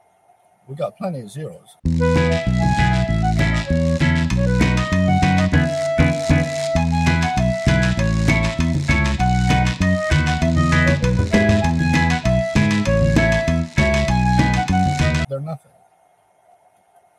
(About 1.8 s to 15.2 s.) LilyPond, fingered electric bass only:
\new Staff \with { instrumentName = "Fingered electric bass" } { \clef bass \time 4/4 \key e \major \tempo 4 = 196 e,2 b,,4 b,,4 | a,,2 e,4 e,4 | b,,2 fis,4 fis,4 | e,8 r4 e,8 r8 e,8 r4 |
e,2 b,,8 r8 b,,4 | a,,2 e,8 r8 cis,4 | b,,2 fis,8 r8 dis,4 | e,2 b,,8 r8 gis,4 |
e,2 b,,8 r8 gis,4 | a,,2 e,8 r8 cis,4 | b,,2 fis,8 r8 dis,4 | }